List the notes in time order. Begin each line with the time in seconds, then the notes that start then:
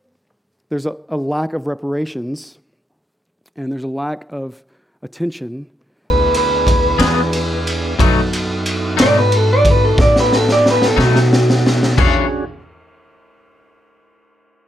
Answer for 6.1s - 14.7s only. Already playing: D2 B3 D4 E4 G#4 B4
6.34 B4, ride
6.67 kick, ride
6.99 E2 E3 B3 D4 G#4, snare, ride
7.33 ride
7.67 ride
7.99 F#2 B2 F#3 A3 B3 D#4 F#4 A4, kick, ride
8.33 ride
8.66 ride
8.97 G#2 B2 F#3 A3 D#4, snare, ride
9.02 D5
9.18 B4
9.32 ride
9.37 A4
9.53 D5
9.65 kick, ride
9.71 B4
9.85 A4
9.98 A2 D5, kick, snare
10.16 snare
10.20 B4
10.33 A4, snare
10.48 D5, snare
10.66 snare
10.71 B4
10.82 snare
10.87 A4
10.97 B2 F#3 A3 D#4, snare
11.03 F#4
11.16 snare
11.33 snare
11.50 snare
11.67 snare
11.83 snare
11.98 E2 E3 C#4 D4 F#4 G#4 C#5, kick, crash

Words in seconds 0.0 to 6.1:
there's a, a lack of reparations and there's a lack of attention